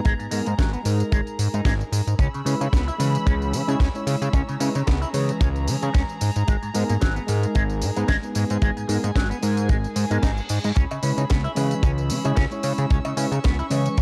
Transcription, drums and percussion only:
0.05 kick, closed hi-hat, tambourine
0.20 closed hi-hat, tambourine
0.31 open hi-hat, tambourine
0.46 closed hi-hat, tambourine
0.59 kick, snare, closed hi-hat, tambourine
0.73 closed hi-hat, tambourine
0.85 open hi-hat, tambourine
1.00 closed hi-hat, tambourine
1.12 kick, closed hi-hat, tambourine
1.27 closed hi-hat, tambourine
1.39 open hi-hat, tambourine
1.54 closed hi-hat, tambourine
1.65 kick, snare, closed hi-hat, tambourine
1.81 closed hi-hat, tambourine
1.93 open hi-hat, tambourine
2.07 closed hi-hat, tambourine
2.19 kick, closed hi-hat, tambourine
2.34 closed hi-hat, tambourine
2.46 open hi-hat, tambourine
2.61 closed hi-hat, tambourine
2.73 kick, snare, closed hi-hat, tambourine
2.88 closed hi-hat, tambourine
3.00 open hi-hat, tambourine
3.15 closed hi-hat, tambourine
3.27 kick, closed hi-hat, tambourine
3.42 closed hi-hat, tambourine
3.53 open hi-hat, tambourine
3.69 closed hi-hat, tambourine
3.80 kick, snare, closed hi-hat, tambourine
3.95 closed hi-hat, tambourine
4.07 open hi-hat, tambourine
4.22 closed hi-hat, tambourine
4.33 kick, closed hi-hat, tambourine
4.49 closed hi-hat, tambourine
4.60 open hi-hat, tambourine
4.75 closed hi-hat, tambourine
4.87 kick, snare, closed hi-hat, tambourine
5.02 closed hi-hat, tambourine
5.14 open hi-hat, tambourine
5.29 closed hi-hat, tambourine
5.41 kick, closed hi-hat, tambourine
5.56 closed hi-hat, tambourine
5.68 open hi-hat, tambourine
5.83 closed hi-hat, tambourine
5.94 kick, snare, closed hi-hat, tambourine
6.09 closed hi-hat, tambourine
6.21 open hi-hat, tambourine
6.36 closed hi-hat, tambourine
6.48 kick, closed hi-hat, tambourine
6.63 closed hi-hat, tambourine
6.75 open hi-hat, tambourine
6.89 closed hi-hat, tambourine
7.01 kick, snare, closed hi-hat, tambourine
7.16 closed hi-hat, tambourine
7.28 open hi-hat, tambourine
7.43 closed hi-hat, tambourine
7.55 kick, closed hi-hat, tambourine
7.70 closed hi-hat, tambourine
7.82 open hi-hat, tambourine
7.97 closed hi-hat, tambourine
8.08 kick, snare, closed hi-hat, tambourine
8.23 closed hi-hat, tambourine
8.35 open hi-hat, tambourine
8.50 closed hi-hat, tambourine
8.62 kick, closed hi-hat, tambourine
8.77 closed hi-hat, tambourine
8.89 open hi-hat, tambourine
9.04 closed hi-hat, tambourine
9.16 kick, snare, closed hi-hat, tambourine
9.31 closed hi-hat, tambourine
9.43 open hi-hat, tambourine
9.57 closed hi-hat, tambourine
9.69 kick, closed hi-hat, tambourine
9.84 closed hi-hat, tambourine
9.96 open hi-hat, tambourine
10.11 closed hi-hat, tambourine
10.23 kick, snare, closed hi-hat, tambourine
10.37 closed hi-hat, tambourine
10.49 open hi-hat, tambourine
10.64 closed hi-hat, tambourine
10.76 kick, closed hi-hat, tambourine
10.91 closed hi-hat, tambourine, cowbell
11.03 open hi-hat, tambourine
11.18 closed hi-hat, tambourine
11.30 kick, snare, closed hi-hat, tambourine
11.44 closed hi-hat, tambourine
11.56 open hi-hat, tambourine, cowbell
11.71 closed hi-hat, tambourine
11.83 kick, closed hi-hat, tambourine
11.98 closed hi-hat, tambourine
12.10 open hi-hat, tambourine
12.25 closed hi-hat, tambourine, cowbell
12.37 kick, snare, closed hi-hat, tambourine
12.51 closed hi-hat, tambourine
12.63 open hi-hat, tambourine
12.78 closed hi-hat, tambourine
12.90 kick, closed hi-hat, tambourine
13.05 closed hi-hat, tambourine, cowbell
13.17 open hi-hat, tambourine
13.32 closed hi-hat, tambourine
13.44 kick, snare, closed hi-hat, tambourine
13.59 closed hi-hat, tambourine
13.71 open hi-hat, tambourine, cowbell
13.86 closed hi-hat, tambourine
13.98 kick, closed hi-hat, tambourine

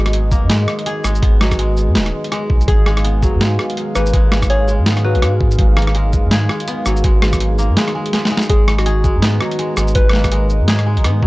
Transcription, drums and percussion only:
0.06 cross-stick, closed hi-hat
0.13 closed hi-hat
0.31 kick, shaker
0.50 snare, closed hi-hat
0.68 cross-stick
0.79 closed hi-hat
0.86 closed hi-hat
1.04 cross-stick, shaker
1.15 shaker
1.23 kick, closed hi-hat
1.41 cross-stick, snare
1.51 kick, cross-stick, closed hi-hat, shaker
1.59 closed hi-hat
1.77 shaker
1.95 snare, closed hi-hat
2.06 cross-stick, closed hi-hat
2.24 closed hi-hat
2.32 cross-stick, closed hi-hat
2.50 kick
2.61 shaker
2.68 kick, closed hi-hat
2.86 cross-stick
2.97 cross-stick, closed hi-hat
3.05 closed hi-hat
3.23 kick, shaker
3.41 snare, closed hi-hat
3.59 cross-stick
3.70 closed hi-hat
3.77 closed hi-hat
3.95 cross-stick, shaker
4.06 shaker
4.14 kick, closed hi-hat
4.32 cross-stick, snare
4.42 kick, cross-stick, closed hi-hat, shaker
4.50 closed hi-hat
4.68 shaker
4.86 snare, closed hi-hat
4.97 cross-stick, closed hi-hat
5.15 closed hi-hat
5.22 cross-stick, closed hi-hat
5.41 kick
5.51 shaker
5.59 kick, closed hi-hat
5.77 cross-stick
5.82 closed hi-hat
5.87 cross-stick
5.95 closed hi-hat
6.13 kick, shaker
6.31 snare, closed hi-hat
6.49 cross-stick
6.60 closed hi-hat
6.68 closed hi-hat
6.86 cross-stick, shaker
6.97 shaker
7.04 kick, closed hi-hat
7.22 cross-stick, snare
7.33 kick, cross-stick, closed hi-hat, shaker
7.40 closed hi-hat
7.59 shaker
7.77 snare, closed hi-hat
7.88 cross-stick, closed hi-hat
8.06 closed hi-hat
8.13 snare, closed hi-hat
8.25 snare
8.37 snare
8.42 shaker
8.50 kick, closed hi-hat
8.68 cross-stick
8.78 cross-stick, closed hi-hat
8.86 closed hi-hat
9.04 kick, shaker
9.22 snare, closed hi-hat
9.41 cross-stick
9.51 closed hi-hat
9.59 closed hi-hat
9.77 cross-stick, shaker
9.88 shaker
9.95 kick, closed hi-hat
10.09 cross-stick, snare
10.24 kick, cross-stick, closed hi-hat, shaker
10.32 closed hi-hat
10.50 shaker
10.68 snare, closed hi-hat
10.79 cross-stick, closed hi-hat
10.97 closed hi-hat
11.04 cross-stick, closed hi-hat
11.23 kick

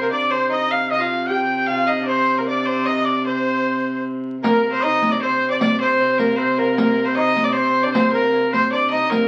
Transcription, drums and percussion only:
4.44 riq
5.02 riq
5.61 riq
6.19 riq
6.78 riq
7.36 riq
7.95 riq
8.14 riq
8.34 riq
8.54 riq
8.92 riq
9.12 riq

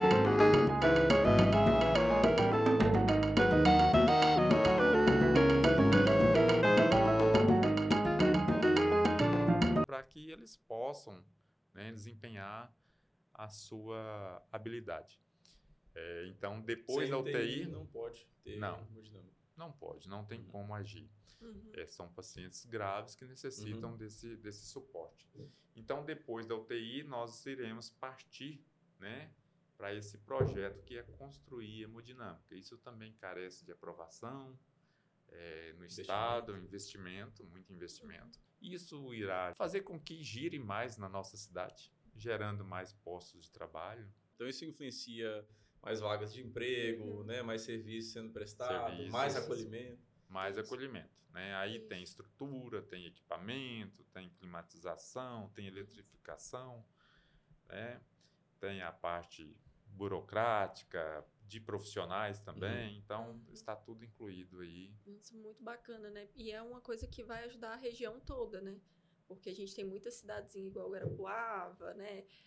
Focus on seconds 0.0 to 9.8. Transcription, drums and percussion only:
0.11 high bongo, high conga, high timbale
0.25 high bongo, high conga
0.40 high bongo, high conga
0.53 high bongo, low bongo, high conga, high timbale, low timbale
0.67 high conga
0.82 high bongo, high conga, high timbale
0.96 high bongo, high conga, high timbale
1.10 high bongo, high conga, high timbale
1.24 high bongo, high conga
1.38 high bongo, high conga, low conga, high timbale
1.52 high bongo, high conga, high timbale
1.66 high bongo, low bongo, high conga, low timbale
1.81 high conga, high timbale
1.95 high bongo, high conga, high timbale
2.09 high bongo, high conga
2.24 high bongo, high conga, high timbale
2.38 high bongo, high conga, high timbale
2.52 high bongo, high conga
2.65 high bongo, high conga, high timbale
2.80 high bongo, low bongo, high conga, low timbale
2.94 high conga, low timbale
3.08 high bongo, high conga, high timbale
3.22 high bongo, high conga, high timbale
3.37 high bongo, high conga, high timbale
3.51 high bongo, high conga
3.65 high bongo, high conga, low conga, high timbale
3.79 high bongo, high conga, high timbale
3.93 high bongo, low bongo, high conga, low timbale
4.07 high conga, high timbale
4.22 high bongo, high conga, high timbale
4.36 high bongo, high conga
4.50 high bongo, high conga, high timbale
4.64 high bongo, high conga, high timbale
4.78 high bongo, high conga
4.93 high bongo, high conga
5.07 high bongo, low bongo, high conga, high timbale, low timbale
5.21 high conga
5.35 high bongo, high conga, high timbale
5.49 high bongo, high conga, high timbale
5.63 high bongo, high conga, high timbale
5.78 high bongo, high conga
5.92 high bongo, high conga, low conga, high timbale
6.06 high bongo, high conga, high timbale
6.20 high bongo, low bongo, high conga
6.35 high conga, high timbale
6.48 high bongo, high conga, high timbale
6.63 high bongo, high conga
6.77 high bongo, high conga, high timbale
6.91 high bongo, high conga, high timbale
7.05 high bongo, high conga
7.20 high bongo, high conga
7.34 low bongo, high conga, high timbale
7.48 low bongo, high conga
7.62 high bongo, high conga, high timbale
7.76 high bongo, high conga, high timbale
7.91 high bongo, high conga, high timbale
8.05 high bongo, high conga
8.19 high bongo, high conga, low conga, high timbale
8.34 high bongo, high conga, low conga, high timbale
8.48 high bongo, low bongo, high conga, low timbale
8.63 high conga, high timbale
8.76 high bongo, high conga, high timbale
8.90 high bongo, high conga
9.05 high bongo, high conga, high timbale
9.19 high bongo, high conga, high timbale
9.33 high bongo, high conga
9.47 high bongo, high conga
9.61 high bongo, low bongo, high conga, high timbale, low timbale
9.76 high conga

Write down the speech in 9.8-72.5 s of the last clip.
para que eles possam né, desempenhar a sua habilidade. É, então, depois Sem da UTI. Não pode ter não, não pode, não tem uhum. como agir. Uhum. É, são pacientes graves que necessitam uhum. desse, desse suporte. Então, depois da UTI, nós iremos partir né, para esse projeto que é construir hemodinâmica. Isso também carece de aprovação é, no Estado, investimento, muito investimento. Isso irá fazer com que gire mais na nossa cidade, gerando mais postos de trabalho. Então, isso influencia mais vagas de emprego, uhum. né? mais serviços sendo prestados, Serviços, mais acolhimento. Mais acolhimento. Né? Aí tem estrutura, tem equipamento, tem climatização, tem eletrificação, né? tem a parte burocrática, de profissionais também, uhum. então uhum. está tudo incluído aí. Isso muito bacana, né? E é uma coisa que vai ajudar a região toda, né? Porque a gente tem muitas cidades igual Guarapuava, né?